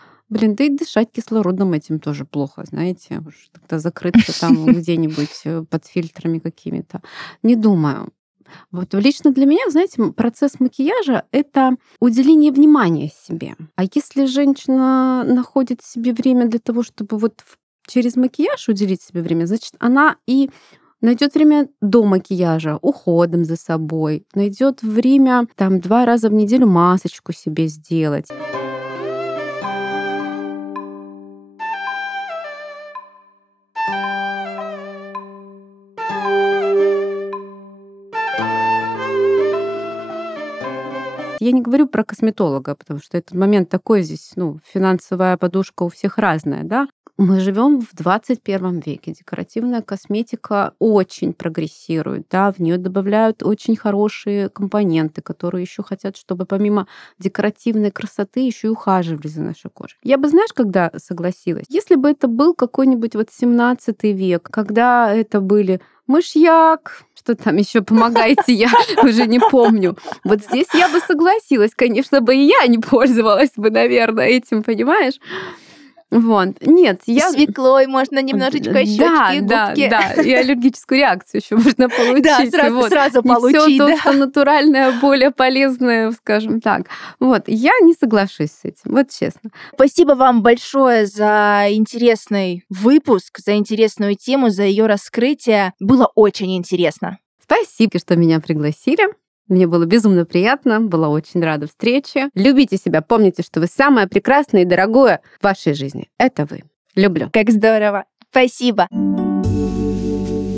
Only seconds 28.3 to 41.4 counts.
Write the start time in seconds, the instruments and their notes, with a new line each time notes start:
Already playing: guzheng C3, erhu D5
28.39 sitar D4, erhu D5
28.53 guzheng C3, sitar C4, erhu C5, high woodblock
28.89 sitar G4
28.95 sitar E4, erhu E5
29.36 sitar D4, erhu D5
29.61 guzheng G3, sitar G4, high woodblock
29.66 erhu G5
29.71 sitar G4
29.79 sitar G4
29.86 sitar G4
29.91 guzheng D4, sitar G4
30.03 sitar G4
30.09 sitar G4
30.17 sitar G4, guzheng G4, high woodblock
30.24 sitar G4
30.32 sitar G4
30.76 high woodblock
31.60 erhu A5
31.74 erhu G5
31.87 high woodblock
32.30 erhu E5
32.44 erhu D5
32.95 high woodblock
33.76 erhu A5
33.87 guzheng G3
33.92 erhu G5
34.03 high woodblock
34.46 erhu E5
34.58 erhu D5, high woodblock, low woodblock
35.15 high woodblock
35.97 sitar A4, erhu A5
36.09 guzheng G3, sitar G4, erhu G5
36.25 high woodblock
36.52 sitar G4
36.63 erhu E5
36.76 sitar D4, erhu D5
37.33 high woodblock
38.13 sitar A4, erhu A5
38.28 erhu G5
38.33 sitar C5
38.38 guzheng A2, sitar A4, erhu A5, high woodblock
38.81 sitar A4
38.94 sitar G4
38.99 erhu C5
39.37 sitar D4, erhu D5
39.52 sitar E4, erhu E5, high woodblock
39.59 sitar E4
39.68 sitar E4
39.76 sitar E4
39.84 sitar E4
39.91 sitar E4
39.99 sitar E4
40.09 sitar E4, erhu E5, low woodblock
40.36 sitar D4, erhu D5
40.60 guzheng C3, sitar C4, erhu C5, high woodblock
40.85 sitar D4
40.90 sitar C4, erhu C5
41.18 sitar D4, erhu D5, low woodblock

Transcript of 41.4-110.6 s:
Я не говорю про косметолога, потому что этот момент такой здесь, ну, финансовая подушка у всех разная, да. Мы живем в 21 веке. Декоративная косметика очень прогрессирует, да, в нее добавляют очень хорошие компоненты, которые еще хотят, чтобы помимо декоративной красоты еще и ухаживали за нашей кожей. Я бы, знаешь, когда согласилась, если бы это был какой-нибудь вот 17 век, когда это были мышьяк, что там еще помогайте, я уже не помню. Вот здесь я бы согласилась, конечно бы и я не пользовалась бы, наверное, этим, понимаешь? Вот. Нет, я... Свеклой можно немножечко щечки, да, губки. Да, да, и аллергическую реакцию еще можно получить. Да, сразу, вот. сразу получить. Все да. то, что натуральное, более полезное, скажем так. Вот, я не соглашусь с этим, вот честно. Спасибо вам большое за интересный выпуск, за интересную тему, за ее раскрытие. Было очень интересно. Спасибо, что меня пригласили. Мне было безумно приятно, была очень рада встрече. Любите себя, помните, что вы самое прекрасное и дорогое в вашей жизни. Это вы. Люблю. Как здорово. Спасибо.